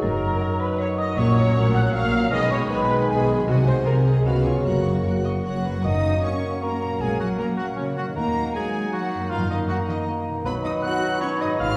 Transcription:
Already playing: F#3 A#3 D#4 F#4 A#4 D#5 F#5 A#5
0.02 F#1 F#2 A#4 A#5
0.13 F#3
0.23 A#3
0.33 D#4
0.41 F#4 D#5 F#5 A#5
0.51 A#4
0.60 B4 D#5 B5
0.70 F#5
0.78 C#5 D#5 F#5 A#5 C#6
0.90 A#4
0.98 F#4 D#5 D#6
1.09 D#4
1.17 A#1 A#2 F#3 C#4 A#4 C#5 F#5 C#6
1.27 F#3
1.35 A#3 C#5 F#5 A#5
1.47 C#4
1.54 A#1 A#2 F#4 C#5 F#5 C#6
1.65 A#4
1.74 C#5 F#5 A#5 F#6
1.85 F#5
1.93 A#1 A#2 C#5 F5 F#5 C#6 F6
2.03 A#4
2.12 F#4 C#5 F#5 A#5
2.22 C#4
2.32 B1 B2 D#3 G#3 G#4 B4 D#5 G#5 B5 D#6
2.51 C#5 D#5 G#5 B5 C#6
2.61 D#4
2.69 B1 B2 G#4 B4 G#5 B5
2.80 D#4
2.90 D#5 G#5 B5
2.99 G#5
3.08 B1 B2 G#4 B4 D#5 G#5 B5
3.18 G#4
3.28 D#4 D#5 G#5 B5
3.37 G#3
3.47 C2 C3 F#4 C5 F#5 G#5
3.56 F#3
3.65 G#3 C5 D#5 F#5 G#5 C6
3.76 D#4
3.86 C2 C3 G#4 A#4 C5 F#5 G#5 A#5
3.96 D#4
4.05 G#4 D#5 F#5 G#5
4.24 C#2 C#3 B3 F#4 B4 F5 F#5 B5 F6
4.35 G#3
4.44 B3 F4 F5 G#5 C#6
4.55 C#4
4.64 F#1 F#2 A#3 F#4 A#4 C#5 F#5 A#5 F#6
4.74 C#3
4.83 A#3 F#5 C#6
4.95 C#4
5.04 F#1 F#2 F#4 A#4 F#6
5.15 A#4
5.24 C#5 D#5 C#6
5.35 F#5
5.44 F#1 F#2 F#3 F#4 C#5 F#5 F#6
5.64 F#2 F#4 B4 C#6
5.71 A#3 C#4
5.80 A#3 F#4 D#5 D#6
5.84 F#1 F#3 C#4 D#4 A#4 F#5 D#6
6.23 A#3 C#4 F#4 C#5 C#6
6.62 A#3 F#4 A#4 A#5
6.84 A#2
6.88 A#3
6.92 C#4
6.97 F#4 G#5
7.01 A#1 G#3 G#4 G#5
7.20 F#3 F#4 F#5
7.39 A#3 F#4 A#4 A#5
7.57 F#3 F#4 F#5
7.76 C#3 A#3 C#4 F#4 C#5
7.97 D#3 F#3 F#4 F#5
8.04 A#3
8.08 D#4
8.13 A#3 D#4 F#4 A#4 F#5
8.17 D#2 A#3 A#5
8.54 G#3 A#3 F#4 G#4 G#5
8.93 F#3 A#3 F#4 F#5
9.14 F#2
9.19 A#3
9.23 D#4
9.27 F4 F#4
9.31 F#2 D#3 F3 F5 A#5
9.51 D#3 D#4 D#5
9.68 F#3 A#3 D#4 F#4 F#5
9.88 D#3 D#4 D#5
10.07 A#3 D#4
10.28 B2
10.33 B3
10.37 D#4
10.42 F#3 B3 D#4 F#4 B4 B5
10.46 B1 B5
10.64 D#4 D#5 D#6
10.82 B3 D#4 F#4 F#5 F#6
11.21 B3 C#4 D#4 C#5 C#6
11.41 G#2 D#4 D#5 D#6
11.48 B3
11.52 D#4
11.57 G#1 F4 F#4 F5 F6
11.61 F#3

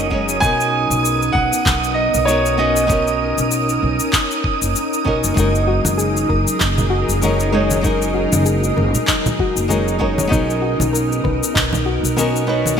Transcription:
Already playing: F#1 F#3 D#4 G#4 A#4 D#6
0.10 G#3 C#4 D#4 F#4 C#5, kick
0.29 cabasa
0.40 B1 B3 C#4 D#4 F#4 A#4 G#5, kick, cabasa
0.45 A#4
0.61 cabasa
0.90 B1, cabasa
1.05 cabasa
1.22 cabasa
1.33 B1 F#5, kick
1.53 cabasa
1.66 B1, kick, clap, cabasa
1.84 cabasa
1.94 D#5
2.14 B1, cabasa
2.25 B3 C#4 D#4 F#4 A#4 C#5, cabasa
2.46 cabasa
2.58 B3 C#4 D#4 F#4 B4 D#5
2.76 cabasa
2.87 B3 C#4 D#4 F#4, kick, cabasa
2.92 A#4
3.08 cabasa
3.38 B1, cabasa
3.51 cabasa
3.69 cabasa
3.83 B1
4.00 cabasa
4.13 kick, clap, cabasa
4.31 cabasa
4.44 kick
4.62 F#1, cabasa
4.76 cabasa
4.93 cabasa
5.04 B1 B3 C#4 D#4 F#4 A#4, kick
5.24 F#1, cabasa
5.34 F#1 F#3 G#3 C#4 D#4 F#4 G#4 A#4, kick, cabasa
5.39 A#4
5.55 cabasa
5.68 F#4
5.85 F#1, high conga, cabasa
5.98 G#4, cabasa
6.17 cabasa
6.29 F#1 A#4, kick
6.48 cabasa
6.60 F#1 D#4, kick, clap, cabasa
6.78 high conga, low conga, cabasa
6.90 F#4
7.09 F#1, cabasa
7.21 G#3 C#4 D#4 F#4 G#4 A#4, high conga, cabasa
7.40 cabasa
7.52 G#3 C#4 D#4 F#4 A#4 C#5
7.71 high conga, cabasa
7.81 G#3 C#4 D#4 F#4, kick, cabasa
7.86 A#4
8.02 cabasa
8.14 F#4
8.32 F#1, high conga, cabasa
8.46 G#4, cabasa
8.64 cabasa
8.77 F#1 A#4, high conga
8.95 low conga, cabasa
9.07 D#4, kick, clap, cabasa
9.26 high conga, low conga, cabasa
9.39 F#4, kick
9.56 F#1, cabasa
9.68 G#3 C#4 D#4 F#4 G#4 A#4, high conga, cabasa
9.88 cabasa
9.99 G#3 C#4 D#4 F#4 A#4 C#5, kick
10.18 high conga, cabasa
10.27 B3 C#4 D#4 A#4
10.32 B1 B3 D#4 F#4 A#4, kick, cabasa
10.50 cabasa
10.62 F#4
10.80 B1, high conga, cabasa
10.93 A#4, cabasa
11.12 cabasa
11.24 B1 B4, kick, high conga
11.43 cabasa
11.54 B1 D#4, kick, clap, cabasa
11.73 high conga, low conga, cabasa
11.86 F#4
12.03 B1, cabasa
12.17 B3 C#4 D#4 F#4 A#4, high conga, cabasa
12.36 cabasa
12.47 B3 C#4 D#4 F#4 B4
12.66 high conga, cabasa

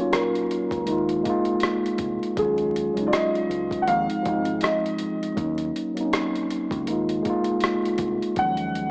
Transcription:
Already playing: F#3 A#3 D#4 C#5
0.00 C#4 F4
0.12 A#4, cross-stick, closed hi-hat
0.35 closed hi-hat
0.51 closed hi-hat
0.71 C#2, kick, closed hi-hat
0.85 D#2 G#3 A#3, closed hi-hat
0.90 D#4 F4
1.09 closed hi-hat
1.23 G#3 A#3, kick, closed hi-hat
1.28 D#4 F4
1.45 closed hi-hat
1.60 cross-stick, closed hi-hat
1.86 closed hi-hat
1.98 C2, kick, closed hi-hat
2.23 closed hi-hat
2.35 D#2 F#3 G#3 G#4, kick, closed hi-hat
2.40 C#4 F4
2.58 closed hi-hat
2.76 closed hi-hat
2.94 C#2 F#3 G#3, closed hi-hat
2.99 C#4 D#4
3.07 F4 D5
3.13 D#5, cross-stick, closed hi-hat
3.34 muted fingered electric bass stroke, closed hi-hat
3.50 C#2, closed hi-hat
3.71 kick, closed hi-hat
3.82 F3 F#5
3.87 D#2 G#3 C4 F5, closed hi-hat
3.91 D#4
4.09 muted fingered electric bass stroke, closed hi-hat
4.22 G#1 F3 G#3, kick, closed hi-hat
4.27 C4 D#4
4.45 closed hi-hat
4.61 D#5, cross-stick, closed hi-hat
4.86 closed hi-hat
4.99 closed hi-hat
5.23 closed hi-hat
5.35 D#2 F#3 A#3, kick, closed hi-hat
5.39 C#4 D#4
5.58 closed hi-hat
5.76 closed hi-hat
5.94 F#3 A#3, closed hi-hat
5.98 C4 D#4
6.05 C#4
6.13 cross-stick, closed hi-hat
6.36 closed hi-hat
6.51 closed hi-hat
6.71 C#2, kick, closed hi-hat
6.86 D#2 G#3 A#3, closed hi-hat
6.90 D#4 F4
7.09 closed hi-hat
7.23 G#3 A#3, kick, closed hi-hat
7.27 D#4 F4
7.44 closed hi-hat
7.60 cross-stick, closed hi-hat
7.85 closed hi-hat
7.98 C2, kick, closed hi-hat
8.23 closed hi-hat
8.35 D#2 F#3 G#3 F#5, kick, closed hi-hat
8.40 F3 C#4
8.57 closed hi-hat
8.75 closed hi-hat

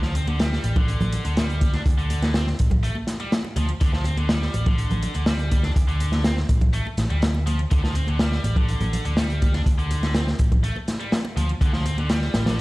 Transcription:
Already playing: D2
0.02 F3, snare
0.15 C4, closed hi-hat, muted conga
0.27 D3, closed hi-hat, high conga
0.39 G3, snare, closed hi-hat
0.53 snare
0.64 A1, closed hi-hat, muted conga
0.76 D3, kick, closed hi-hat, low conga
0.88 closed hi-hat
1.01 A1, closed hi-hat, high conga, low conga
1.12 closed hi-hat, muted conga, low conga
1.25 D2 D3, closed hi-hat
1.37 G3, snare, closed hi-hat
1.50 closed hi-hat
1.61 kick, closed hi-hat, high conga
1.74 D4, snare, closed hi-hat, muted conga
1.86 D2, kick, closed hi-hat
1.98 D3, closed hi-hat
2.10 closed hi-hat, muted conga
2.22 snare, closed hi-hat, high conga
2.34 C4, snare, closed hi-hat
2.47 snare
2.59 A1, kick, closed hi-hat
2.71 kick, closed hi-hat, low conga
2.83 A3, closed hi-hat
2.95 muted conga, high conga
3.07 snare, closed hi-hat
3.20 G3, closed hi-hat
3.32 snare, closed hi-hat
3.44 muted conga
3.56 D2 F3, closed hi-hat, high conga
3.69 closed hi-hat
3.81 D2 D3, kick, closed hi-hat
3.93 F3, snare
4.04 C4, closed hi-hat, muted conga
4.17 D3, closed hi-hat, high conga
4.29 G3, snare, closed hi-hat
4.42 snare
4.54 A1, closed hi-hat, muted conga
4.66 D3, kick, closed hi-hat, low conga
4.78 closed hi-hat
4.90 A1, closed hi-hat, high conga, low conga
5.03 closed hi-hat, muted conga, low conga
5.14 D2 D3, closed hi-hat
5.26 G3, snare, closed hi-hat
5.39 closed hi-hat
5.51 kick, closed hi-hat, high conga
5.63 D4, snare, closed hi-hat, muted conga
5.76 D2, kick, closed hi-hat
5.88 D3, closed hi-hat
6.00 closed hi-hat, muted conga
6.12 snare, closed hi-hat, high conga
6.24 C4, snare, closed hi-hat
6.37 snare
6.49 A1, kick, closed hi-hat
6.61 kick, closed hi-hat, low conga
6.73 A3, closed hi-hat
6.86 muted conga, high conga
6.97 A1, snare, closed hi-hat
7.10 D2 G3, closed hi-hat
7.22 snare, closed hi-hat
7.34 muted conga
7.47 F3, closed hi-hat, high conga
7.59 closed hi-hat
7.71 D2 D3, kick, closed hi-hat
7.83 F3, snare
7.95 C4, closed hi-hat, muted conga
8.07 D3, closed hi-hat, high conga
8.19 G3, snare, closed hi-hat
8.32 snare
8.44 A1, closed hi-hat, muted conga
8.56 D3, kick, closed hi-hat, low conga
8.68 closed hi-hat
8.80 A1, closed hi-hat, high conga, low conga
8.93 closed hi-hat, muted conga, low conga
9.05 D2 D3, closed hi-hat
9.17 G3, snare, closed hi-hat
9.30 closed hi-hat
9.42 kick, closed hi-hat, high conga
9.53 D4, snare, closed hi-hat, muted conga
9.66 D2, kick, closed hi-hat
9.78 D3, closed hi-hat
9.91 closed hi-hat, muted conga
10.03 snare, closed hi-hat, high conga
10.14 C4, snare, closed hi-hat
10.27 snare
10.39 A1, kick, closed hi-hat
10.52 kick, closed hi-hat, low conga
10.64 A3, closed hi-hat
10.76 muted conga, high conga
10.88 snare, closed hi-hat
11.00 G3, closed hi-hat
11.12 snare, closed hi-hat
11.25 muted conga
11.37 D2 F3, closed hi-hat, high conga
11.49 closed hi-hat
11.61 D2 D3, kick, closed hi-hat
11.73 F3, snare
11.86 C4, closed hi-hat, muted conga
11.98 D3, closed hi-hat, high conga
12.09 G3, snare, closed hi-hat
12.22 snare
12.34 A1, snare, closed hi-hat, muted conga
12.46 D3, snare, closed hi-hat, low conga

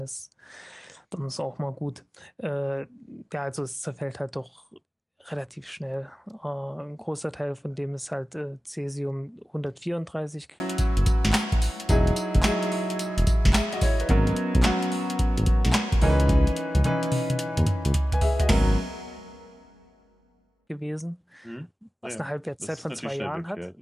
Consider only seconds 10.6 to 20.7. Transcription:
Already playing: F#3 C#4 E4 F#4 B4
10.69 closed hi-hat
10.78 kick, closed hi-hat, tambourine
10.97 F#1, closed hi-hat
11.06 kick, closed hi-hat, tambourine
11.24 G#1, snare, closed hi-hat
11.33 snare, clap, closed hi-hat, tambourine
11.52 kick, closed hi-hat
11.62 open hi-hat, tambourine
11.80 closed hi-hat
11.89 E1 F#3 D#4 E4 G#4, kick, closed hi-hat, tambourine
12.07 closed hi-hat
12.16 closed hi-hat, tambourine
12.35 F#1, kick, closed hi-hat
12.43 F#3 D#4 E4 G#4, snare, clap, closed hi-hat, tambourine
12.63 closed hi-hat
12.72 open hi-hat
12.90 closed hi-hat
12.99 closed hi-hat, tambourine
13.17 E1, closed hi-hat
13.27 kick, closed hi-hat, tambourine
13.45 F#1, kick, snare, closed hi-hat
13.53 G#4 E5, snare, clap, closed hi-hat, tambourine
13.72 F#4 D#5, closed hi-hat
13.81 E4 C#5, kick, open hi-hat, tambourine
14.00 D#4 B4, closed hi-hat
14.09 G#1 F#3 B3 C#4 A#4, kick, closed hi-hat
14.27 closed hi-hat
14.36 closed hi-hat
14.55 B1, kick, closed hi-hat
14.63 F#3 B3 C#4 F#4, snare, clap, closed hi-hat
14.82 closed hi-hat
14.92 open hi-hat
15.10 closed hi-hat
15.19 kick, closed hi-hat
15.37 G#1, closed hi-hat
15.46 kick, closed hi-hat
15.65 B1, snare, closed hi-hat
15.73 snare, clap, closed hi-hat
15.92 kick, closed hi-hat
16.02 C#2 E3 C#4 D#4 A#4, open hi-hat
16.10 B4
16.20 closed hi-hat
16.29 kick, closed hi-hat, high tom
16.47 closed hi-hat, high tom
16.56 closed hi-hat
16.75 C#2, closed hi-hat, high tom
16.84 E3 C#4 D#4 B4, closed hi-hat, mid tom
17.03 closed hi-hat
17.12 open hi-hat, mid tom
17.30 closed hi-hat, mid tom
17.39 closed hi-hat
17.57 D#2, closed hi-hat, mid tom
17.67 closed hi-hat, mid tom
17.85 C#2, closed hi-hat
17.94 closed hi-hat, floor tom
18.12 B4 G#5, closed hi-hat, floor tom
18.21 G#4 E5, floor tom, open hi-hat
18.40 F#4 D#5, closed hi-hat, floor tom
18.49 G#1 F#3 B3 C#4 A#4, snare, floor tom, crash

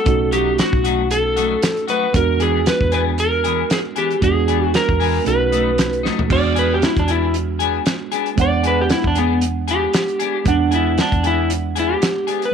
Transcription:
Already playing: A4
0.04 B1 A3 C#4 D#4 F#4, kick, closed hi-hat
0.32 F#3 A3 D#4 F#4 G4, closed hi-hat
0.58 F#4, snare, closed hi-hat
0.73 B1, kick
0.84 F#3 A3 D#4 F#4, closed hi-hat
1.11 A4, closed hi-hat
1.36 F#3 A3 D#4 F#4, closed hi-hat
1.62 snare, closed hi-hat
1.77 closed hi-hat
1.87 F#3 A3 D#4 F#4 B4, closed hi-hat
2.13 E2 G#3 B3 D4 F#4 A#4, kick, closed hi-hat
2.40 E3 B3 D4 G#4, closed hi-hat
2.66 B4, snare, closed hi-hat
2.81 E2, kick
2.92 E3 B3 D4 G#4 B4, closed hi-hat
3.18 A#4, closed hi-hat
3.44 E3 B3 D4 G#4, closed hi-hat
3.70 G#4, snare, closed hi-hat
3.96 E3 B3 D4 G4 G#4, closed hi-hat
4.11 closed hi-hat
4.21 E2 G#3 B3 D4 G#4, kick, closed hi-hat
4.25 F#4
4.48 E3 B3 D4 G#4, closed hi-hat
4.74 A#4, snare, closed hi-hat
4.89 E2, kick
5.00 E3 B3 D4 G#4, open hi-hat
5.25 B1 A3 C#4 D#4 F#4 B4, closed hi-hat
5.52 F#3 A3 D#4, closed hi-hat
5.78 snare, closed hi-hat
5.93 closed hi-hat
6.03 F#3 A3 D#4, snare
6.19 floor tom
6.28 E2 G#3 B3 D4 F#4, kick, crash
6.33 D5
6.55 B3 D4 G#4 B4, closed hi-hat
6.74 G4
6.82 E4, snare, closed hi-hat
6.97 E2 D4, kick, closed hi-hat
7.08 B3 D4 E4 G#4, closed hi-hat
7.34 closed hi-hat
7.59 B3 D4 G#4, closed hi-hat
7.86 snare, closed hi-hat
8.12 B3 D4 G#4, closed hi-hat
8.26 closed hi-hat
8.36 E2 G#3 B3 D4, kick, closed hi-hat
8.40 D5 F#5
8.63 B3 D4 G#4, closed hi-hat
8.67 B4
8.81 G4
8.90 E4, snare, closed hi-hat
9.04 E2 D4, kick
9.15 B3 D4 G#4, closed hi-hat
9.41 closed hi-hat
9.68 B3 D4 G4 G#4, closed hi-hat
9.93 snare, closed hi-hat
10.08 closed hi-hat
10.19 B3 D4 G#4, closed hi-hat
10.44 E2 G#3 B3 D4 F#5, kick, closed hi-hat
10.49 D4
10.71 B3 D4 E4 G#4, closed hi-hat
10.98 D4, snare, closed hi-hat
11.12 E2, kick, closed hi-hat
11.23 B3 D4 E4 G#4, closed hi-hat
11.50 closed hi-hat
11.75 B3 D4 G#4, closed hi-hat
11.80 E4
11.94 G4
12.02 snare, closed hi-hat
12.27 B3 D4 G#4, closed hi-hat
12.42 B4, closed hi-hat

